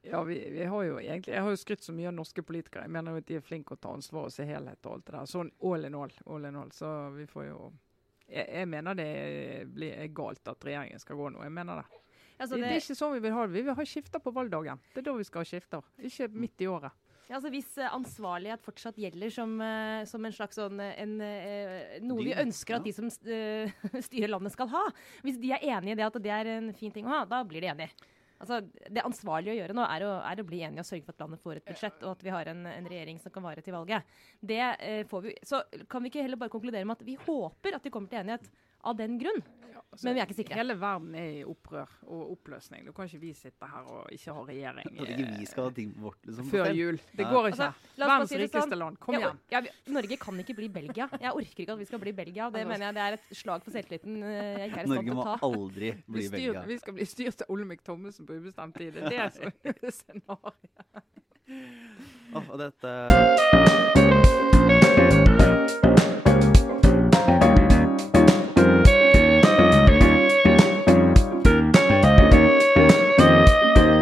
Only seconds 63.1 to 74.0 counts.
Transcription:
Already playing: C#4 F5
63.10 A#1 A#3 C#4 G4 C5
63.37 D#5, muted clean electric guitar stroke, closed hi-hat
63.52 A#1 A#3 C#4 G4 C5 D#5
63.66 snare, clap, closed hi-hat
63.81 muted clean electric guitar stroke
63.95 C#2 A#3 C#4 G4 C5 C#5, closed hi-hat
64.11 C5
64.24 muted clean electric guitar stroke, kick, closed hi-hat
64.39 C#4 G4 C5
64.52 A#1 C#4 G4 C5, kick, closed hi-hat
64.68 C#5, muted clean electric guitar stroke
64.81 A#3 C#4 G4 C5, muted clean electric guitar stroke, snare, clap, closed hi-hat
64.96 F2 A#3 C#4 G4 C5 C#5
65.10 G#1 C#4 G4 C5 C#5, closed hi-hat
65.25 A1 A#4, muted clean electric guitar stroke, kick
65.39 A#1 A#3 C#4 G4 C#5 D#5, kick, closed hi-hat
65.68 muted clean electric guitar stroke, closed hi-hat
65.83 A#1 A#3 C#4 G4 C5 D#5
65.97 snare, clap, closed hi-hat
66.12 muted clean electric guitar stroke
66.25 C#2 A#3 C#4 G4 C5 C#5, closed hi-hat
66.41 muted clean electric guitar stroke, closed hi-hat
66.54 muted clean electric guitar stroke, kick, closed hi-hat
66.69 C#4 G4 C5
66.83 A#1 C#4 G4 C5 C#5, kick, closed hi-hat
66.98 muted clean electric guitar stroke
67.12 C5 F5 A#5, snare, clap, closed hi-hat
67.27 F2 C#5 G5, muted clean electric guitar stroke
67.41 D#2 F#3 C#4 D#4 F4 G4 C#5 F5, closed hi-hat
67.47 G3
67.56 D2, muted clean electric guitar stroke, kick
67.69 D#2 C#4 F4 G4, kick, closed hi-hat
67.99 muted clean electric guitar stroke, closed hi-hat
68.14 D#2 G3 C#4 D#4 F4 G4 C#5, closed hi-hat
68.28 snare, clap, closed hi-hat
68.42 muted clean electric guitar stroke
68.56 F2 G3 C#4 D#4 F4 G4 A#4 C5, closed hi-hat
68.72 muted clean electric guitar stroke
68.85 C#5, muted clean electric guitar stroke, kick, closed hi-hat
69.00 C#4 F4 G4
69.14 D#2 C#4 F4 G4, kick, closed hi-hat
69.29 muted clean electric guitar stroke
69.43 G3 D#4 F4 C5 D#5, muted clean electric guitar stroke, snare, clap, closed hi-hat
69.58 F2 G3 C#4 D#4 F4 A#4 C#5
69.71 C#2 C#4 F4 G4, closed hi-hat
69.87 D2 C#5, muted clean electric guitar stroke, kick
70.00 D#2 G3 C#4 D#4 F4 A#4 C#5, kick, closed hi-hat
70.29 muted clean electric guitar stroke, closed hi-hat
70.44 D#2 G3 C#4 D#4 F4 G4
70.58 snare, clap, closed hi-hat
70.73 muted clean electric guitar stroke
70.87 F2 G3 C#4 D#4 F4 G4 C#5, closed hi-hat
71.02 muted clean electric guitar stroke
71.16 muted clean electric guitar stroke, kick, closed hi-hat
71.31 C#4 F4 G4
71.44 D#2 C#4 F4 G4 A#4, kick, closed hi-hat
71.61 muted clean electric guitar stroke
71.73 C#4 F4 G4 C#5, snare, clap, closed hi-hat
71.89 G2 C#5 G5, muted clean electric guitar stroke
72.03 C#2 C5 D#5 F5, muted clean electric guitar stroke, closed hi-hat
72.17 D2 C#4 F4 G4 C#5, kick
72.31 D#2 A#3 C#4 D#4 G4 C#5, kick, closed hi-hat
72.60 muted clean electric guitar stroke, closed hi-hat
72.75 D#2 D#3 A#3 C#4 D#4 G4 A#4
72.89 snare, clap, closed hi-hat
73.05 muted clean electric guitar stroke
73.17 F2 D#3 A#3 C#4 D#4 G4 C5 D#5, closed hi-hat
73.33 muted clean electric guitar stroke
73.46 muted clean electric guitar stroke, kick, closed hi-hat
73.62 A#3 C#4 G4
73.75 D#2 A#3 C#4 D#4 G4 C5, kick, closed hi-hat
73.91 muted clean electric guitar stroke

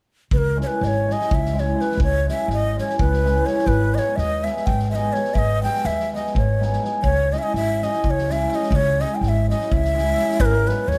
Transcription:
0.31 C#2 B4, kick
0.38 A#4
0.56 G#3 C#4 E4 G#4
0.60 C#5, snare
0.67 B4
0.81 G#1 D#5, snare
0.87 C#5
1.06 G#3 C#4 E4 G#4, snare
1.12 D#5
1.21 snare
1.31 C#2 E5, kick
1.45 snare
1.53 G#3 C#4 E4 G#4, snare
1.60 C#5
1.75 G#3 C#4 E4 G#4
1.80 B4, snare
1.91 snare
1.97 C#2, kick
2.03 C#5
2.27 G#3 C#4 E4 G#4 E5, snare
2.48 G#1, snare
2.53 D#5
2.76 G#3 C#4 E4 G#4 C#5, snare
2.89 snare
2.99 C#2 B4, kick
3.13 snare
3.24 G#3 C#4 E4 G#4, snare
3.45 G#3 C#4 E4 G#4 C#5, snare
3.58 snare
3.66 G#1 B4, kick
3.94 G#3 B3 D#4 G#4 D#5, snare
3.99 C#5
4.16 D#2 D#5 E5, snare
4.43 G#3 B3 D#4 G#4 E5, snare
4.57 snare
4.66 G#1 G5, kick
4.79 snare
4.91 G#3 B3 D#4 G#4 E5, snare
4.95 D#5
5.12 G#3 B3 D#4 G#4 C#5, snare
5.25 snare
5.34 G#1 E5, kick
5.38 D#5
5.62 G#3 B3 D#4 G#4 G5, snare
5.75 snare
5.85 D#2 E5, snare
6.00 snare
6.12 G#3 B3 D#4 G#4 D#5, snare
6.26 snare
6.35 G#1 C#5, kick
6.60 G#3 B3 D#4 G#4, snare
6.73 snare
6.80 G#3 B3 D#4 G#4, snare
7.02 C#2 C#5, kick
7.32 G#3 C#4 E4 G#4 D#5, snare
7.38 E5
7.43 D#5
7.54 G#1 E5, snare
7.82 G#3 C#4 E4 G#4 D#5, snare
7.93 snare
8.04 C#2 D#5, kick
8.10 C#5
8.18 snare
8.29 G#3 C#4 E4 G#4 E5, snare
8.50 G#3 C#4 E4 G#4 E5, snare
8.55 D#5
8.63 snare
8.70 C#2 D#5, kick
8.75 C#5
8.99 G#3 C#4 E4 G#4 D#5, snare
9.15 G5
9.21 G#1 G5, snare
9.28 E5
9.47 G#3 C#4 E4 G#4 D#5, snare
9.60 snare
9.72 C#2 E5, kick
9.84 snare
9.94 G#3 C#4 E4 G#4
9.98 snare
10.16 G#3 C#4 E4 G#4, snare
10.31 snare
10.40 G#1 B4, kick
10.45 A#4
10.66 G#3 B3 D#4 G#4 B4, snare
10.88 D#2 C#5, snare

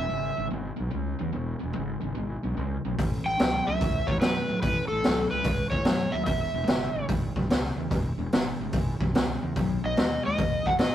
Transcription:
Already playing: E5
0.10 G#1 E2 C#3
0.37 G#1 E2 C#3
0.51 G#1 E2 B2
0.76 B1 E2 B2
0.91 C#2 E2 C#3
1.19 E2 C#3
1.33 E1 E2 B2
1.60 E1 E2 B2
1.74 G#1 E2 C#3
2.01 G#1 E2 C#3
2.15 G#1 E2 B2
2.43 B1 E2 B2
2.57 C#2 E2 C#3
2.85 B1 E2 C#3
2.99 A1 A2 E3, kick, open hi-hat
3.26 A1 A2 E3 G5
3.39 C#2 A2 F#3, snare, open hi-hat
3.67 C#2 A2 F#3 E5
3.81 C#2 A2 E3, kick, open hi-hat
4.07 E2 A2 E3 C#5, kick
4.21 F#2 A2 F#3 B4, snare, open hi-hat
4.50 A2 F#3
4.62 A1 A2 E3 B4, kick, open hi-hat
4.88 A1 A2 E3 A4
5.04 C#2 A2 F#3, snare, open hi-hat
5.31 C#2 A2 F#3 B4
5.44 C#2 A2 E3, kick, open hi-hat
5.70 E2 A2 E3 C#5, kick
5.85 F#2 A2 F#3, snare, open hi-hat
6.12 D#2 A2 F#3 E5
6.26 E1 E2 B2 E5, kick, open hi-hat
6.54 E1 E2 B2
6.67 G#1 E2 C#3, snare, open hi-hat
6.95 G#1 E2 C#3
7.08 G#1 E2 B2, kick, open hi-hat
7.36 B1 E2 B2, kick
7.50 C#2 E2 C#3, snare, open hi-hat
7.65 snare
7.76 E2 C#3
7.91 E1 E2 B2, kick, open hi-hat
8.18 E1 E2 B2
8.32 G#1 E2 C#3, snare, open hi-hat
8.59 G#1 E2 C#3
8.73 G#1 E2 B2, kick, open hi-hat
9.00 B1 E2 B2, kick
9.15 C#2 E2 C#3, snare, open hi-hat
9.42 E2 C#3
9.56 B1 B2 F#3, kick, open hi-hat
9.84 B1 B2 F#3 D#5
9.96 D#2 B2 G#3, snare, open hi-hat
10.24 D#2 B2 G#3 D#5
10.37 D#2 B2 F#3, kick, open hi-hat
10.66 F#2 B2 F#3 F#5, kick
10.79 G#2 B2 G#3 D#5, snare, open hi-hat

